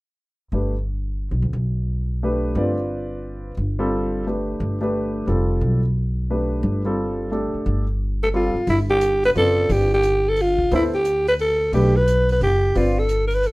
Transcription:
0.52 1.28 G1 medium
0.52 0.72 A3 soft
0.52 0.73 D4 soft
0.52 0.73 G4 soft
0.52 0.73 B4 soft
1.31 1.42 B1 medium
1.42 1.53 D2 medium
1.53 2.52 B1 medium
2.23 2.74 A3 medium
2.23 2.74 D4 soft
2.23 2.74 G4 soft
2.23 2.56 B4 medium
2.55 3.53 G1 medium
2.55 3.51 C4 medium
2.55 3.51 F4 medium
2.55 3.51 B4 medium
2.55 3.51 D5 medium
3.57 4.55 G1 medium
3.79 4.23 G3 medium
3.79 4.23 C4 medium
3.79 4.23 F4 medium
3.79 4.24 A4 medium
4.27 4.77 A3 soft
4.27 4.78 D4 soft
4.27 4.78 G4 soft
4.27 4.78 B4 soft
4.60 5.24 G1 medium
4.81 5.25 A3 medium
4.81 5.25 D4 soft
4.81 5.25 G4 medium
4.81 5.26 B4 medium
5.27 5.59 F1 medium
5.27 5.79 G3 soft
5.27 5.79 C4 soft
5.27 5.80 F4 soft
5.27 5.80 A4 medium
5.61 6.59 B1 medium
6.30 6.81 A3 soft
6.30 6.81 D4 soft
6.30 6.81 G4 soft
6.30 6.81 B4 medium
6.63 7.49 G1 medium
6.85 7.29 G3 medium
6.85 7.29 C4 soft
6.85 7.29 F4 medium
6.85 7.29 A4 medium
7.31 7.83 A3 soft
7.31 7.83 D4 soft
7.31 7.83 G4 soft
7.31 7.83 A4 medium
7.54 muted upright bass stroke soft
7.66 8.51 G1 medium
8.23 8.28 A4 medium
8.34 8.53 G3 medium
8.34 8.53 C4 medium
8.34 8.53 F4 soft
8.34 8.66 F4 medium
8.34 8.54 A4 medium
8.55 muted upright bass stroke soft
8.67 9.31 G1 medium
8.67 8.79 E4 medium
8.67 open hi-hat soft
8.90 9.21 G4 medium
9.01 closed hi-hat soft
9.24 9.30 B4 medium
9.24 open hi-hat soft
9.35 9.67 F#1 medium
9.35 9.87 C4 medium
9.35 9.87 F4 soft
9.35 9.73 A4 medium
9.35 9.87 B4 soft
9.35 9.88 D5 medium
9.35 open hi-hat soft
9.69 10.67 G1 medium
9.69 9.92 G4 medium
9.69 open hi-hat soft
9.94 10.30 G4 medium
10.03 closed hi-hat soft
10.29 10.43 A4 medium
10.36 open hi-hat soft
10.42 10.73 F4 medium
10.59 kick soft
10.71 11.69 D2 medium
10.71 10.91 B3 medium
10.71 10.91 E4 medium
10.71 10.84 E4 medium
10.71 10.92 A4 medium
10.71 10.92 C5 medium
10.71 open hi-hat soft
10.94 11.25 G4 medium
11.05 closed hi-hat soft
11.28 11.34 B4 medium
11.28 open hi-hat soft
11.39 11.72 A4 medium
11.39 open hi-hat soft
11.72 12.37 B1 medium
11.72 11.93 A3 medium
11.72 11.93 D4 medium
11.72 11.98 G4 medium
11.72 11.93 G4 medium
11.72 11.94 B4 medium
11.72 open hi-hat soft
11.96 12.30 B4 medium
12.08 closed hi-hat soft
12.29 12.42 B4 medium
12.29 open hi-hat soft
12.41 12.73 F#1 medium
12.41 12.79 G4 medium
12.41 open hi-hat soft
12.75 13.51 G1 medium
12.75 12.95 C4 medium
12.75 12.95 F4 medium
12.75 13.00 F4 medium
12.75 12.95 B4 medium
12.75 12.95 D5 medium
12.75 open hi-hat soft
12.99 13.27 A4 medium
13.09 closed hi-hat soft
13.27 13.36 A#4 medium
13.27 open hi-hat soft
13.34 13.48 B4 medium
13.43 13.52 A4 medium
13.43 open hi-hat soft

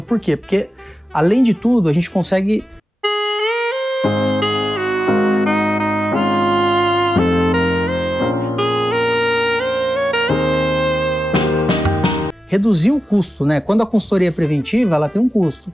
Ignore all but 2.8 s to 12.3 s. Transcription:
3.04 3.41 G#4 medium
3.39 3.73 A#4 medium
3.71 4.39 C5 medium
4.04 5.04 G#1 soft
4.04 5.04 G#2 soft
4.04 5.06 C4 soft
4.04 5.08 D#4 soft
4.04 5.08 G#4 medium
4.41 4.79 G#4 medium
4.77 5.44 F#4 medium
5.07 6.08 G#1 soft
5.07 6.08 G#2 soft
5.07 6.12 G#3 soft
5.07 6.11 C4 soft
5.07 6.12 F#4 soft
5.07 6.12 A#4 soft
5.07 6.12 F5 soft
5.46 5.76 D#4 medium
5.80 6.16 D#4 medium
6.12 7.12 G#1 soft
6.12 7.12 G#2 soft
6.12 7.16 C#4 soft
6.12 7.15 F4 soft
6.12 7.21 F4 medium
6.12 7.17 G#4 soft
7.15 8.16 F1 soft
7.15 8.16 F2 soft
7.15 8.20 F3 soft
7.15 8.20 C4 soft
7.15 8.20 D#4 soft
7.15 8.19 F4 soft
7.15 7.52 A4 medium
7.15 8.20 C5 soft
7.54 7.89 A#4 medium
7.88 8.29 C5 medium
8.20 10.25 A#1 soft
8.20 10.25 A#2 soft
8.20 10.24 C#4 soft
8.20 10.25 F4 soft
8.20 10.25 A#4 soft
8.58 8.93 G#4 medium
8.92 9.62 A#4 medium
9.60 9.97 C5 medium
9.96 10.12 C#5 medium
10.13 10.30 A#4 medium
10.28 11.29 D#2 soft
10.28 11.29 D#3 soft
10.28 11.33 C4 soft
10.28 11.32 D#4 soft
10.28 11.33 G#4 soft
10.28 11.67 C5 medium
11.33 12.30 D#2 soft
11.33 12.30 D#3 medium
11.33 12.30 A#3 medium
11.33 12.30 D#4 soft
11.33 11.40 F#4 soft
11.33 snare soft
11.40 12.30 G4 medium
11.68 11.84 D#5 soft
11.68 snare soft
11.85 12.02 G5 soft
11.85 mid tom soft
12.04 12.30 A#5 soft
12.04 snare medium

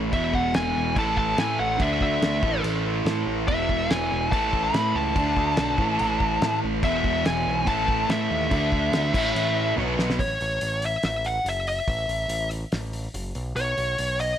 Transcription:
0.00 0.13 A1 medium
0.00 0.11 A2 medium
0.00 0.12 E3 medium
0.00 0.13 A3 loud
0.12 0.31 E1 medium
0.12 0.95 E2 medium
0.12 0.95 B2 loud
0.12 0.33 E5 medium
0.12 kick loud
0.12 crash medium
0.16 0.96 E3 loud
0.34 0.52 E1 medium
0.34 0.55 F#5 medium
0.34 kick medium
0.54 0.74 E1 medium
0.54 0.94 G#5 loud
0.54 snare loud
0.54 crash medium
0.76 0.94 E1 medium
0.95 1.33 A1 medium
0.95 1.78 A2 medium
0.95 1.79 E3 medium
0.95 1.79 A3 medium
0.95 1.17 A5 loud
0.95 kick loud
0.95 crash medium
1.17 1.39 A5 loud
1.17 kick medium
1.38 1.57 A2 loud
1.38 1.59 G#5 loud
1.38 snare loud
1.38 crash medium
1.59 1.78 A1 medium
1.59 1.81 F#5 medium
1.78 1.99 D2 medium
1.78 2.41 D3 medium
1.78 2.42 A3 loud
1.78 2.02 E5 medium
1.78 kick loud
1.78 crash medium
1.82 2.43 D4 loud
2.01 2.20 D2 medium
2.01 2.61 E5 medium
2.01 kick medium
2.21 2.40 D2 medium
2.21 snare loud
2.21 crash medium
2.41 2.61 A1 medium
2.41 3.46 A2 medium
2.41 3.47 E3 medium
2.41 kick loud
2.45 3.48 A3 loud
2.63 3.01 A1 loud
2.63 crash medium
3.05 3.24 A2 medium
3.05 snare loud
3.05 crash medium
3.26 3.45 A1 medium
3.47 3.67 E1 loud
3.47 4.30 E2 medium
3.47 4.31 B2 medium
3.47 3.91 E5 medium
3.47 kick loud
3.47 crash medium
3.52 4.32 E3 medium
3.69 3.88 E1 medium
3.69 kick medium
3.90 4.09 E1 medium
3.90 4.32 G#5 medium
3.90 snare loud
3.90 crash medium
4.12 4.30 E1 medium
4.31 4.69 A1 medium
4.31 5.14 A2 medium
4.31 5.15 E3 medium
4.31 5.16 A3 medium
4.31 4.64 A5 loud
4.31 kick loud
4.31 crash medium
4.53 kick medium
4.64 4.96 B5 loud
4.74 4.92 A2 medium
4.74 snare loud
4.74 crash medium
4.95 5.14 C#2 medium
4.95 6.59 A5 loud
5.15 5.35 D2 loud
5.15 5.77 D3 medium
5.15 5.78 A3 loud
5.15 5.79 D4 loud
5.15 kick loud
5.15 crash medium
5.37 5.55 D2 medium
5.37 kick medium
5.57 5.76 B1 medium
5.57 snare loud
5.57 crash medium
5.77 5.97 A1 medium
5.77 6.81 A2 medium
5.77 6.82 E3 medium
5.77 kick loud
5.81 6.83 A3 medium
5.99 6.37 A1 loud
5.99 crash medium
6.20 kick medium
6.42 6.60 A2 medium
6.42 snare loud
6.42 crash medium
6.64 6.83 A1 medium
6.83 7.02 E1 medium
6.83 7.66 E2 medium
6.83 7.65 B2 loud
6.83 7.67 E3 loud
6.83 7.23 E5 medium
6.83 kick loud
6.83 crash medium
7.04 7.23 E1 medium
7.04 kick medium
7.25 7.44 E1 medium
7.25 7.68 G#5 medium
7.25 snare loud
7.25 crash medium
7.47 7.68 B1 medium
7.66 8.04 A1 loud
7.66 8.49 A2 loud
7.66 8.50 E3 medium
7.66 8.11 A5 loud
7.66 kick loud
7.66 crash medium
7.70 8.51 A3 medium
7.88 kick medium
8.09 8.28 A2 medium
8.09 9.74 E5 medium
8.09 snare loud
8.09 crash medium
8.31 8.49 D#2 medium
8.50 8.70 D2 medium
8.50 9.12 D3 loud
8.50 9.13 A3 loud
8.50 9.14 D4 loud
8.50 kick loud
8.50 crash medium
8.72 8.91 D2 medium
8.72 kick medium
8.92 9.11 D2 medium
8.92 snare loud
8.92 crash medium
9.13 9.33 A1 medium
9.13 9.75 A2 medium
9.13 9.76 E3 loud
9.13 9.77 A3 loud
9.13 kick loud
9.13 crash loud
9.35 9.72 A1 medium
9.35 crash medium
9.76 9.95 B1 medium
9.76 10.17 B2 medium
9.76 10.18 F#3 loud
9.76 high tom medium
9.80 10.20 B3 loud
9.98 10.20 B1 medium
9.98 snare medium
10.10 snare medium
10.19 10.37 A1 medium
10.19 10.84 C#5 medium
10.19 kick medium
10.19 open hi-hat medium
10.40 10.58 A1 medium
10.40 open hi-hat soft
10.61 10.96 A1 medium
10.61 open hi-hat medium
10.82 11.04 E5 medium
10.82 open hi-hat soft
11.03 11.38 A1 medium
11.03 11.26 E5 medium
11.03 snare loud
11.03 open hi-hat medium
11.25 11.47 F#5 medium
11.25 open hi-hat soft
11.44 11.79 F#1 medium
11.44 open hi-hat medium
11.49 11.67 E5 medium
11.67 12.48 E5 medium
11.67 open hi-hat soft
11.88 12.05 A1 medium
11.88 kick loud
11.88 open hi-hat medium
12.08 12.26 A1 medium
12.08 open hi-hat soft
12.28 12.63 A1 medium
12.28 open hi-hat medium
12.51 open hi-hat medium
12.72 13.07 A1 medium
12.72 snare loud
12.72 open hi-hat medium
12.93 open hi-hat soft
13.14 13.31 F#1 medium
13.14 open hi-hat medium
13.35 13.53 B1 medium
13.35 open hi-hat soft
13.56 13.73 B1 medium
13.56 14.20 C#5 medium
13.56 open hi-hat medium
13.77 13.95 B1 medium
13.77 open hi-hat soft
13.98 14.33 B1 medium
13.98 open hi-hat medium
14.19 14.39 D#5 medium
14.19 open hi-hat soft

